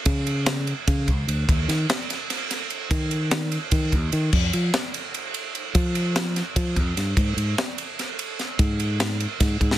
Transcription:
0.06 fingered electric bass C#3, kick, ride
0.27 ride
0.46 snare, ride
0.67 ride
0.87 fingered electric bass C#3, kick, ride
1.07 fingered electric bass C#2, kick, ride
1.27 fingered electric bass D2, ride
1.49 fingered electric bass D#2, kick, ride
1.68 fingered electric bass D#3, snare, ride
1.90 snare, ride
2.10 snare, ride
2.30 snare, ride
2.51 snare, ride
2.70 ride
2.91 fingered electric bass D#3, kick, ride
3.11 ride
3.31 snare, ride
3.52 ride
3.71 fingered electric bass D#3, kick, ride
3.92 fingered electric bass D#2, kick, ride
4.12 fingered electric bass D#3, ride
4.33 fingered electric bass F2, kick, crash
4.53 fingered electric bass F3, ride
4.74 snare, ride
4.94 ride
5.14 ride
5.34 ride
5.55 ride
5.75 fingered electric bass F3, kick, ride
5.95 ride
6.16 snare, ride
6.36 snare, ride
6.56 fingered electric bass F3, kick, ride
6.76 fingered electric bass F2, kick, ride
6.97 fingered electric bass G2, snare, ride
7.17 fingered electric bass G#2, kick, ride
7.37 fingered electric bass G#2, ride
7.58 snare, ride
7.78 ride
7.99 snare, ride
8.19 ride
8.39 snare, ride
8.59 fingered electric bass G#2, kick, ride
8.80 ride
9.00 snare, ride
9.20 ride
9.40 fingered electric bass G#2, kick, snare, ride
9.60 fingered electric bass G#2, kick, ride
9.71 snare

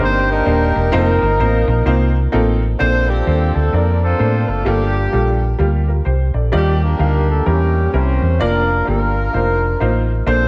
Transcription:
0.00 fingered electric bass G1, upright piano A#3 D4 D#4 G4 A#4, horn section C4 D#4 G4 C5
0.30 horn section A#3 D4 D#4 A#4
0.46 fingered electric bass D#1, upright piano A#3 D4 D#4 G4 C5
0.76 fingered electric bass E1
0.92 fingered electric bass F1, upright piano A#3 C4 D#4 F4 C5, horn section A#3 D#4 A#4
1.22 fingered electric bass G1
1.40 fingered electric bass A1, upright piano A#3 C4 D#4 F4 C5
1.68 fingered electric bass A#1
1.85 fingered electric bass C2, upright piano A#3 C4 D#4 F4 C5
2.32 fingered electric bass A1, upright piano A#3 C4 D#4 F4 A4
2.79 fingered electric bass A#1, upright piano A#2 A#3 D4 A4 C5, horn section C4 F4 A4 C5
3.08 horn section G3 C4 D4 G4
3.26 fingered electric bass D#2, upright piano A#3 D4 A4 C5
3.55 fingered electric bass D2, horn section A3 A4
3.73 fingered electric bass F2, upright piano A#3 D4 A4 D5, horn section A#3 D4 F4 A#4
4.03 horn section C4 F4 A4 C5
4.19 fingered electric bass A2, upright piano A#3 D4 A4 C5
4.48 fingered electric bass F#1, horn section A3 A4
4.65 fingered electric bass G1, upright piano G2 G3 A#3 F4 A4, horn section G3 A#3 D4 G4
5.12 fingered electric bass A#1, upright piano G3 A#3 F4 A4
5.58 fingered electric bass D2, upright piano G3 A#3 F4 G4
5.88 upright piano F4 A#4
6.05 fingered electric bass C2, upright piano G4 C5
6.34 fingered electric bass A#1, upright piano A4 D5
6.52 fingered electric bass D#2, upright piano D#3 G3 D#4 F4 D5, horn section G3 A#3 D4 G4
6.83 horn section A#3 D4 G4 A#4
6.99 fingered electric bass D2, upright piano G3 D#4 F4 F5
7.29 horn section A3 A4
7.46 fingered electric bass E2, upright piano E3 G3 C#4 E4 A#4, horn section G3 A#3 C#4 G4
7.93 fingered electric bass C2, upright piano G3 C#4 E4 A#4, horn section C4 G4 C5
8.22 fingered electric bass E2
8.40 fingered electric bass F1, upright piano A#3 D4 F4 D5, horn section A#3 D4 F4 A#4
8.85 fingered electric bass G1, upright piano A#3 D4 F4 G4, horn section A#3 D4 F4 A#4
9.33 fingered electric bass F1, upright piano A#3 D#4 F4 C5
9.80 fingered electric bass A1, upright piano A#3 D#4 F4 C5
10.27 fingered electric bass A#1, upright piano A#2 A#3 D4 A4 C5, horn section C4 F4 A4 C5

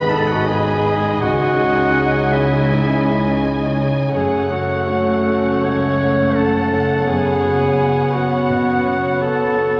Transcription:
Already playing: double bass section G#1, grand piano D#2 G#2 D#4 G#4 B4, cello section G#2, harp G#2 D#3 B3 G#4, viola section G#3, french horn section B3 D#4, clarinet B4, violin section D#5 B5, flute B5
0.09 grand piano D#4 G#4 B4, clarinet A4, flute A5
0.27 flute F#5
0.31 clarinet F#4
0.46 grand piano D#4 G#4 B4, clarinet G#4, flute G#5
0.74 harp B4
0.85 grand piano D#4 G#4 B4
1.21 double bass section C#2, grand piano C#2, cello section C#3, harp C#3, french horn section G#3, clarinet F#4, flute F#5, violin section G#5
1.59 grand piano D#4 G#4 C#5
1.71 harp G#4
1.97 grand piano D#4 G#4 C#5
2.20 harp C#5
2.32 grand piano E4 G#4 C#5, clarinet E4, flute E5
2.44 harp G#4
2.68 grand piano G#2, harp G#3
2.93 harp C#4
3.07 grand piano E4 G#4 C#5
3.18 harp G#4
3.44 grand piano E4 G#4 C#5
3.66 harp C#5
3.81 grand piano D#4 G#4 C#5
3.91 harp G#4
4.12 double bass section F#1, harp F#2, cello section F#2, grand piano F#2, viola section A3, french horn section A3 C#4, clarinet G#4, violin section C#5, flute G#5
4.17 violin section F#5
4.38 harp C#4
4.49 grand piano C#4 A4 C#5, clarinet F#4, flute F#5
4.62 harp A4
4.86 grand piano C#4 A4 C#5, harp C#5
5.11 harp A4
5.26 grand piano C#4 A4 C#5
5.37 harp C#4
5.62 grand piano C#2, harp C#3, clarinet C#5, flute C#6
5.87 harp C#4
6.01 grand piano C#4 A4 C#5
6.12 harp A4
6.35 grand piano C#4 A4, clarinet A4, harp C#5, flute A5
6.73 grand piano C#4 A4 C#5
6.84 harp C#4
7.06 harp F#2, viola section B3, french horn section B3, clarinet G#4, flute G#5
7.11 grand piano F#2
7.31 harp B3
7.45 grand piano B3 F#4 C#5
7.55 harp F#4
7.79 grand piano B3 F#4 C#5, harp B4
8.03 harp C#5
8.13 grand piano B3 F#4 C#5, clarinet F#4, flute F#5
8.27 harp F#4
8.50 grand piano B2, harp C#3
8.75 harp B3
8.87 grand piano B3 F#4 C#5
8.99 harp F#4
9.22 grand piano B3 F#4 C#5, clarinet A4, harp B4, flute A5
9.46 harp C#5
9.57 grand piano B3 F#4 C#5
9.69 harp F#4

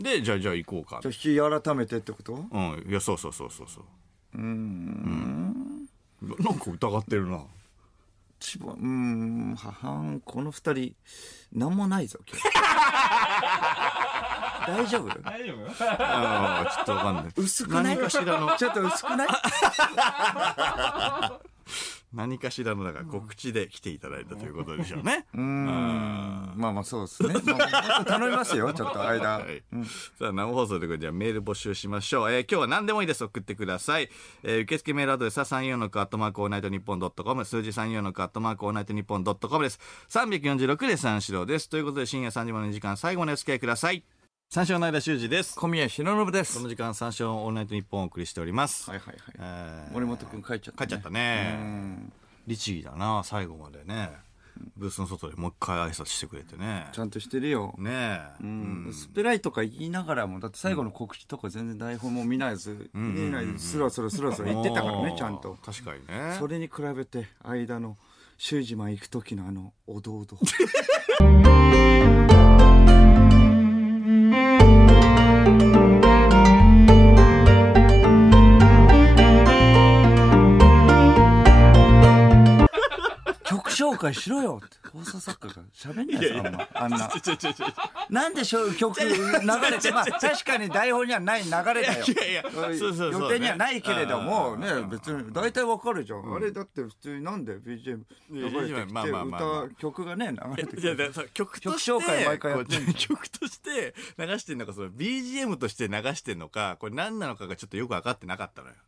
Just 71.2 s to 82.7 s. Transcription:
Already playing: upright bass D2, felt piano G3 D4 A#5, cello G3, ukulele D4 G4
71.44 upright bass D2, felt piano G3 D4 A#4, cello C4, ukulele D4, mandolin C5
71.72 upright bass A1, ukulele G4, mandolin A#4
72.01 upright bass G1, ukulele D4
72.05 cello A#3
72.29 upright bass F1, felt piano A3 F4 C5, ukulele A4, mandolin D5
72.34 cello A3
72.58 felt piano A3 F4 C5, ukulele C4, mandolin C5
72.87 ukulele F4, mandolin D5
73.16 upright bass G1, ukulele C4
73.31 mandolin D5
74.03 cello A3
74.32 cello C4
74.59 upright bass G1, felt piano G3 A#3 A4, cello A3, ukulele A4, mandolin D5
74.87 cello A#3, ukulele F4, mandolin C5
75.02 upright bass A#1, ukulele G4
75.17 ukulele A#4, mandolin D5
75.46 cello A3, ukulele G4
75.60 mandolin D5
75.73 felt piano G3 A3 A4, cello G3, ukulele D4
75.81 felt piano A#3
76.03 upright bass A1, cello A#3, ukulele A#4, mandolin C5
76.31 cello G3, ukulele F4, mandolin A#4
76.45 ukulele G4
76.60 upright bass F1, cello A3
76.88 upright bass G1, felt piano G3 A#3 A4, ukulele A4, mandolin D5
77.17 cello A#3, ukulele G4, mandolin C5
77.31 upright bass G1
77.46 upright bass G2, ukulele A#4, mandolin D5
77.75 upright bass G1, cello A#3, ukulele G4
77.89 mandolin D5
78.03 upright bass A1, felt piano G3 D4 A4, cello A3, ukulele D4
78.31 upright bass G1, ukulele A#4, mandolin C5
78.60 upright bass G1, cello A#3, ukulele G4, mandolin A#4
78.87 upright bass A#1, felt piano G3 D4 A#4, cello D4, ukulele G4
79.17 cello A#3, ukulele G4, mandolin D5
79.46 cello C4, ukulele F4, mandolin C5
79.60 upright bass A#1
79.74 ukulele A#4, mandolin D5
80.03 cello A#3, ukulele F4
80.17 mandolin D5
80.31 felt piano G3 D4 A#4, cello G3, ukulele D4
80.60 upright bass D2, cello A#3, ukulele A#4, mandolin C5
80.88 cello D4, ukulele F4, mandolin A#4
81.16 upright bass A1, cello A#3, ukulele A#4
81.44 upright bass A#1, felt piano G3 D4 A#4, ukulele G4, mandolin D5
81.74 cello A#3, ukulele F4, mandolin C5
81.89 upright bass A#1
82.02 upright bass A#2, ukulele A#4, mandolin D5
82.31 upright bass A#2, cello A3, ukulele F4
82.46 mandolin D5
82.59 upright bass A#1, felt piano G3 D4 A#4, cello G3, ukulele D4

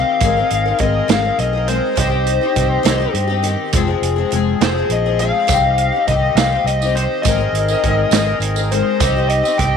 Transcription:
Already playing: twelve-string acoustic guitar D#3 C4 D#4 G4, accordion C4 G4 D#5, lead electric guitar F5
0.20 fingered electric bass G#1, twelve-string acoustic guitar G#3 C4 D#4, accordion G#4 A#4, kick, closed hi-hat
0.24 twelve-string acoustic guitar A#4
0.37 twelve-string acoustic guitar C4 D#4 A#4
0.50 fingered electric bass G#1, closed hi-hat
0.66 twelve-string acoustic guitar C4 D#4 A#4
0.78 fingered electric bass G#1, twelve-string acoustic guitar G#3 C4 D#4, lead electric guitar D#5, kick, closed hi-hat
0.83 twelve-string acoustic guitar A#4
1.08 fingered electric bass G#1, twelve-string acoustic guitar G#3 C4 D#4 A#4, lead electric guitar F5, snare, closed hi-hat
1.22 twelve-string acoustic guitar C4 D#4 A#4
1.39 fingered electric bass B1, lead electric guitar D#5, closed hi-hat
1.53 twelve-string acoustic guitar D#4 A#4
1.57 twelve-string acoustic guitar C4
1.68 twelve-string acoustic guitar G#3 C4 D#4 A#4, lead electric guitar C5, closed hi-hat
1.96 fingered electric bass C2, twelve-string acoustic guitar C3 D#3 C4 D#4 G4, accordion C4 G4 D#5, kick, closed hi-hat
2.00 lead electric guitar C5
2.10 twelve-string acoustic guitar C4 D#4 G4
2.26 closed hi-hat
2.41 twelve-string acoustic guitar C4 D#4 G4
2.56 fingered electric bass C2, twelve-string acoustic guitar D#3 C4 D#4, kick, closed hi-hat
2.60 twelve-string acoustic guitar G4
2.83 fingered electric bass C2, twelve-string acoustic guitar C3 D#3 C4 D#4 G4, snare, closed hi-hat
2.98 twelve-string acoustic guitar C4 D#4 G4
3.14 fingered electric bass G2, closed hi-hat
3.28 twelve-string acoustic guitar C4 D#4 G4
3.43 twelve-string acoustic guitar D#3 C4 D#4, closed hi-hat
3.47 twelve-string acoustic guitar G4
3.72 fingered electric bass F1, twelve-string acoustic guitar F2 C3 F3 G#3 C4, accordion F3 C4 G#4, kick, closed hi-hat
3.77 twelve-string acoustic guitar G#4
3.87 twelve-string acoustic guitar F3 G#3 C4 G#4
4.02 fingered electric bass F1, closed hi-hat
4.16 twelve-string acoustic guitar F3 G#3 C4 G#4
4.30 fingered electric bass F1, twelve-string acoustic guitar F3 G#3 C4 G#4, closed hi-hat
4.61 fingered electric bass F1, twelve-string acoustic guitar F2 C3 F3 G#3 C4 G#4, lead electric guitar C5, snare, closed hi-hat
4.76 twelve-string acoustic guitar F3 G#3 C4 G#4
4.89 fingered electric bass A#1, lead electric guitar D#5, closed hi-hat
5.06 twelve-string acoustic guitar F3 G#3 C4 G#4
5.19 twelve-string acoustic guitar F3 G#3 C4, lead electric guitar F5, closed hi-hat
5.24 twelve-string acoustic guitar G#4
5.47 fingered electric bass C2, twelve-string acoustic guitar C3 D#3 C4 D#4 G4, accordion G4 D#5, kick, closed hi-hat, tambourine
5.63 twelve-string acoustic guitar C4 D#4 G4
5.78 closed hi-hat
5.93 twelve-string acoustic guitar C4 D#4 G4
6.07 fingered electric bass C2, twelve-string acoustic guitar D#3 C4 D#4 G4, lead electric guitar D#5, kick, closed hi-hat
6.35 fingered electric bass C2, twelve-string acoustic guitar C3 D#3 C4, lead electric guitar F5, snare, closed hi-hat, tambourine
6.39 twelve-string acoustic guitar D#4 G4
6.53 twelve-string acoustic guitar C4 D#4 G4
6.64 fingered electric bass C2, lead electric guitar D#5, closed hi-hat, tambourine
6.82 twelve-string acoustic guitar C4 D#4 G4, tambourine
6.95 twelve-string acoustic guitar D#3 C4 D#4 G4, lead electric guitar C5, closed hi-hat
7.22 fingered electric bass G#1, twelve-string acoustic guitar G#3 C4 D#4, lead electric guitar D#5, kick, closed hi-hat, tambourine
7.27 accordion G#4 A#4, twelve-string acoustic guitar A#4
7.38 twelve-string acoustic guitar C4 D#4 A#4
7.52 fingered electric bass G#1, closed hi-hat
7.68 twelve-string acoustic guitar C4 D#4 A#4, tambourine
7.83 fingered electric bass G#1, twelve-string acoustic guitar G#3 C4 D#4, kick, closed hi-hat
7.89 twelve-string acoustic guitar A#4
8.11 fingered electric bass G#1, twelve-string acoustic guitar G#3 C4 D#4, snare, closed hi-hat, tambourine
8.16 twelve-string acoustic guitar A#4
8.26 twelve-string acoustic guitar C4 D#4 A#4
8.40 fingered electric bass G#1, closed hi-hat, tambourine
8.56 twelve-string acoustic guitar C4 D#4 A#4, tambourine
8.71 twelve-string acoustic guitar G#3 C4 D#4 A#4, lead electric guitar C5, closed hi-hat
9.00 fingered electric bass C2, twelve-string acoustic guitar C3 D#3 C4 D#4 G4, accordion C4 G4 D#5, kick, closed hi-hat, tambourine
9.16 twelve-string acoustic guitar C4 D#4 G4
9.29 lead electric guitar D#5, closed hi-hat
9.43 twelve-string acoustic guitar C4 D#4 G4, tambourine
9.58 fingered electric bass C2, twelve-string acoustic guitar D#3 C4 D#4, lead electric guitar G5, kick, closed hi-hat
9.62 twelve-string acoustic guitar G4

